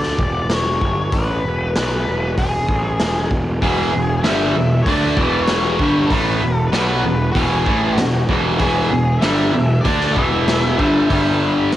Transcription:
Already playing: picked electric bass D2, lead electric guitar D5
0.03 snare
0.19 picked electric bass E1, kick
0.50 snare, open hi-hat
0.54 lead electric guitar C#5
0.81 picked electric bass G1, kick
1.12 picked electric bass A1, lead electric guitar B4, kick, open hi-hat
1.45 picked electric bass E1
1.76 picked electric bass B1, lead electric guitar B4, snare, open hi-hat
2.07 picked electric bass E1
2.38 picked electric bass E1, lead electric guitar G#4, kick, open hi-hat
2.69 picked electric bass A1, kick
3.00 picked electric bass E1, snare, open hi-hat
3.31 picked electric bass E1, kick
3.62 picked electric bass E1, distorted electric guitar E2 B2 E3, lead electric guitar G#4, kick, open hi-hat
3.93 picked electric bass E1, distorted electric guitar E2 B2
4.23 picked electric bass G1, distorted electric guitar G2 D3 G3, lead electric guitar E5, snare, open hi-hat
4.56 picked electric bass E1, distorted electric guitar E2 B2
4.83 lead electric guitar D5, kick, open hi-hat
4.87 picked electric bass D2, distorted electric guitar D3 A3 D4
5.17 picked electric bass E1, distorted electric guitar E2 B2 E3, kick
5.43 lead electric guitar C#5
5.48 snare, open hi-hat
5.79 picked electric bass G1, distorted electric guitar G2 D3 G3, kick
6.06 lead electric guitar B4
6.11 picked electric bass A1, distorted electric guitar A2 E3 A3, kick, open hi-hat
6.42 picked electric bass E1, distorted electric guitar E2 B2
6.68 picked electric bass B1, lead electric guitar B4
6.73 distorted electric guitar B2 F#3 B3, snare, open hi-hat
7.04 picked electric bass E1, distorted electric guitar E2 B2
7.32 picked electric bass E1, distorted electric guitar E2, lead electric guitar G#4, kick
7.36 distorted electric guitar B2 E3, open hi-hat
7.66 picked electric bass A1, distorted electric guitar A2 E3 A3, kick
7.97 picked electric bass E1, distorted electric guitar E2 B2, lead electric guitar F#4, snare, open hi-hat
8.29 picked electric bass E1, distorted electric guitar E2 B2 E3, kick
8.58 picked electric bass E1, distorted electric guitar E2 B2 E3, lead electric guitar G#4, kick, open hi-hat
8.90 picked electric bass E1, distorted electric guitar E2 B2
9.19 distorted electric guitar G2 D3 G3, lead electric guitar E5, snare, open hi-hat
9.23 picked electric bass G1
9.52 picked electric bass E1, distorted electric guitar E2 B2
9.81 distorted electric guitar D3, lead electric guitar D5
9.85 picked electric bass D2, distorted electric guitar A3 D4, kick, open hi-hat
10.01 snare
10.14 picked electric bass E1, distorted electric guitar E2 B2 E3, lead electric guitar E5, kick
10.48 snare, open hi-hat
10.78 picked electric bass G1, distorted electric guitar G2 D3 G3, kick
11.10 picked electric bass G1, distorted electric guitar G2 D3 G3, kick, open hi-hat
11.72 picked electric bass D2, snare, open hi-hat

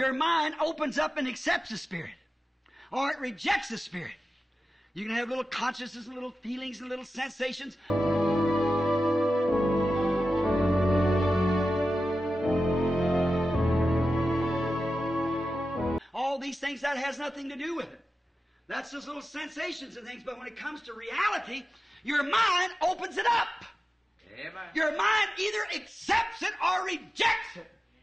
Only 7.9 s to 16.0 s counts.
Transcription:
Already playing: double bass section G#1, cello section G#2, harp G#2 G#3 E4, bassoon B3, viola section E4, clarinet E4, violin section D5, cor anglais D5
7.90 violin section E4
8.11 harp D4, violin section G#4
8.34 harp E4, violin section B4
8.57 violin section G#4, harp B4
8.81 violin section E4, harp D5
9.05 violin section D4, harp B4
9.27 violin section E4, harp D5
9.48 double bass section G1, cello section G2, harp G2, french horn section A3 C#4, violin section C#4 C#5, viola section E4, cor anglais C#5
9.74 harp G3, violin section E4
9.95 harp C#4, violin section G4
10.21 harp E4, violin section A4
10.43 double bass section F#1, cello section F#2, harp F#2, french horn section A3 D4, violin section A3 D5, bassoon A3, viola section D4, clarinet F#4, cor anglais D5
10.69 harp F#3, violin section D4
10.93 harp D4, violin section F#4
11.18 harp F#3, violin section A4
11.41 violin section F#4, harp A4
11.68 violin section D4
11.93 violin section A3, harp A4
12.19 violin section D4, harp D5
12.42 double bass section F1, cello section F2, harp F2, french horn section A3 D#4, violin section C4 D#5, clarinet F4, cor anglais D#5
12.46 viola section C4
12.72 harp C3, violin section D#4
13.00 harp C4, violin section F4
13.26 harp D#4, violin section A4
13.53 double bass section E1, cello section E2, harp E2, timpani E2, french horn section A3 C#4, viola section E4, clarinet E4, violin section C#5, cor anglais C#5
13.58 violin section A3
13.83 harp E3, violin section C#4
14.11 harp C#4, violin section E4
14.39 harp E4, violin section A4
14.67 violin section E4, harp A4
14.94 violin section C#4, harp C#5
15.22 violin section A3, harp A4
15.50 violin section C#4, harp C#5
15.76 double bass section E1, timpani E2, harp E2, cello section E2, french horn section G#3 B3, bassoon G#3, violin section B4, cor anglais B4
15.80 violin section G#3
15.86 timpani E2
15.94 timpani E2

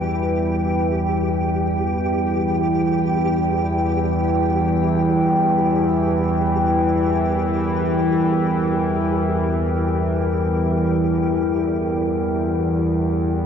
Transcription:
Already playing: synth drone E2 E3, analog synth pad G3 E4 B4 G5, synth texture G4
6.92 analog synth pad A#4

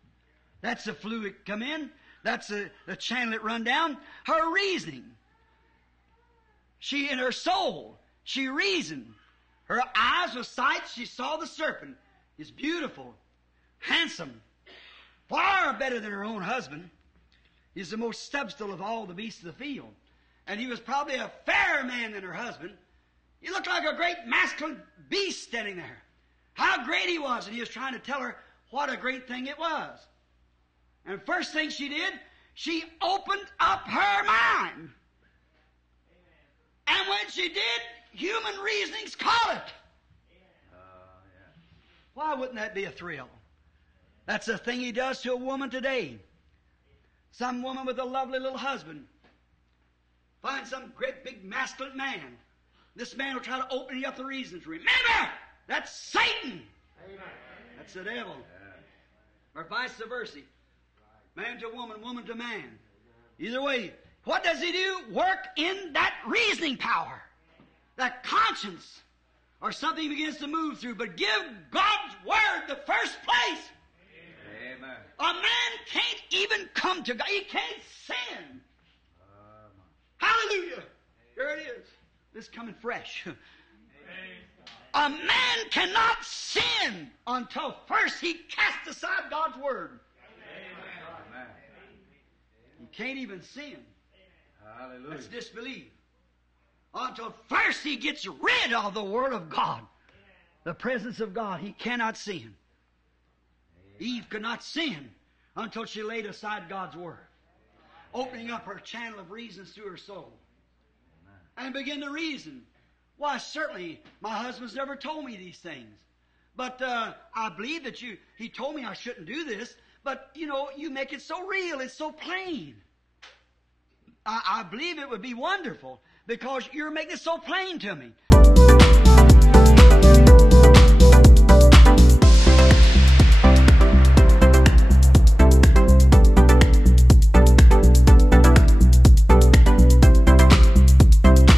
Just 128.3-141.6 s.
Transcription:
Already playing: fm bass C2
128.32 analog synth pad D3 A3 B3 G4, synth pluck A3 B3 D4 G4 B4, analog synth lead D5, kick, closed hi-hat, shaker
128.44 closed hi-hat, shaker
128.56 fm bass B1, analog synth lead B4, open hi-hat, shaker
128.68 synth pluck A3 B3 D4 G4 D5, closed hi-hat, shaker
128.81 kick, snare, clap, closed hi-hat, shaker
128.93 closed hi-hat, shaker
129.05 fm bass B1, analog synth lead A4, open hi-hat, shaker
129.17 synth pluck A3 B3 D4 G4 B4, closed hi-hat, shaker
129.30 kick, closed hi-hat, shaker
129.42 closed hi-hat, shaker
129.54 fm bass B1, synth pluck A3 B3 D4 G4 B4, analog synth lead A4, open hi-hat, shaker
129.66 closed hi-hat, shaker
129.78 analog synth lead B4, kick, snare, clap, closed hi-hat, shaker
129.90 synth pluck A3 B3 D4 G4 B4, closed hi-hat, shaker
130.03 fm bass B1, analog synth lead D5, open hi-hat, shaker
130.14 closed hi-hat, shaker
130.27 synth pluck A3 B3 D4 G4 B4, analog synth lead B4, kick, closed hi-hat, shaker
130.39 closed hi-hat, shaker
130.51 fm bass B1, analog synth lead B4, open hi-hat, shaker
130.63 synth pluck A3 B3 D4 G4 B4, closed hi-hat, shaker
130.76 kick, snare, clap, closed hi-hat, shaker
130.88 closed hi-hat, shaker
131.00 fm bass B1, analog synth lead B4, open hi-hat, shaker
131.12 synth pluck A3 B3 D4 G4 B4, closed hi-hat, shaker
131.24 kick, closed hi-hat, shaker
131.37 closed hi-hat, shaker
131.49 fm bass B1, synth pluck A3 B3 D4 G4 B4, analog synth lead D5, open hi-hat, shaker
131.61 closed hi-hat, shaker
131.73 kick, snare, clap, closed hi-hat, shaker
131.85 synth pluck A3 B3 D4 G4 B4, closed hi-hat, shaker
131.98 fm bass B1, open hi-hat, shaker
132.10 closed hi-hat, shaker
132.22 synth pluck G3 C4 E4 C5, kick, closed hi-hat, downlifter
132.34 closed hi-hat
132.46 fm bass C2, synth pluck G3 C4 E4 C5
132.58 synth pluck G3 C4 E4 C5, closed hi-hat
132.71 finger snap, kick, closed hi-hat
132.83 closed hi-hat
132.95 fm bass C2
133.08 closed hi-hat
133.20 kick, closed hi-hat
133.32 closed hi-hat
133.44 fm bass C2, synth pluck G3 C4 E4 D5
133.56 closed hi-hat
133.68 finger snap, kick, closed hi-hat
133.80 synth pluck G3 C4 E4 D5, closed hi-hat
133.93 fm bass C2
134.05 closed hi-hat
134.17 synth pluck G3 C4 E4 C5, kick, closed hi-hat, shaker
134.29 closed hi-hat, shaker
134.41 fm bass C2, synth pluck G3 C4 E4 C5, shaker
134.54 synth pluck G3 C4 E4 C5, closed hi-hat, shaker
134.66 finger snap, kick, closed hi-hat, shaker
134.78 closed hi-hat, shaker
134.90 fm bass C2, shaker
135.03 closed hi-hat, shaker
135.15 kick, closed hi-hat, shaker
135.27 closed hi-hat, shaker
135.39 fm bass C2, synth pluck G3 C4 E4 A4, shaker
135.51 closed hi-hat, shaker
135.63 finger snap, kick, closed hi-hat, shaker
135.76 synth pluck G3 C4 E4 C5, closed hi-hat, shaker
135.88 fm bass C2, shaker
136.00 closed hi-hat, shaker
136.12 synth pluck G3 B3 D4 A4, kick, closed hi-hat, shaker
136.25 closed hi-hat, shaker
136.37 fm bass B1, synth pluck G3 B3 D4 G4, shaker
136.49 synth pluck G3 B3 D4 A4, closed hi-hat, shaker
136.61 finger snap, kick, closed hi-hat, shaker
136.74 closed hi-hat, shaker
136.86 fm bass B1, shaker
136.98 closed hi-hat, shaker
137.10 kick, closed hi-hat, shaker
137.22 closed hi-hat, shaker
137.34 fm bass B1, synth pluck G3 B3 D4 A4, shaker
137.47 closed hi-hat, shaker
137.58 finger snap, kick, closed hi-hat, shaker
137.71 synth pluck G3 B3 D4 A4, closed hi-hat, shaker
137.83 fm bass B1, shaker
137.95 closed hi-hat, shaker
138.07 synth pluck G3 B3 D4 A4, kick, closed hi-hat, shaker
138.20 closed hi-hat, shaker
138.32 fm bass B1, synth pluck G3 B3 D4 A4, shaker
138.44 synth pluck G3 B3 D4 E4, closed hi-hat, shaker
138.56 finger snap, kick, closed hi-hat, shaker
138.68 closed hi-hat, shaker
138.81 fm bass B1, shaker
138.93 closed hi-hat, shaker
139.05 kick, closed hi-hat, shaker
139.17 closed hi-hat, shaker
139.29 fm bass B1, synth pluck G3 B3 D4 A4, shaker
139.42 closed hi-hat, shaker
139.54 finger snap, kick, closed hi-hat, shaker
139.66 synth pluck G3 B3 D4 B4, closed hi-hat, shaker
139.78 fm bass B1, shaker
139.90 closed hi-hat, shaker
140.03 synth pluck G3 C4 E4 C5, kick, closed hi-hat, shaker
140.15 closed hi-hat, shaker
140.27 fm bass C2, synth pluck G3 C4 E4 C5, shaker
140.39 synth pluck G3 C4 E4 C5, closed hi-hat, shaker
140.51 kick, snare, clap, closed hi-hat, shaker
140.63 closed hi-hat, shaker
140.76 fm bass C2, shaker
140.88 closed hi-hat, shaker
141.00 kick, closed hi-hat, shaker
141.12 closed hi-hat, shaker
141.24 fm bass C2, synth pluck G3 C4 E4 C5, shaker
141.36 closed hi-hat, shaker
141.49 kick, snare, clap, closed hi-hat, shaker

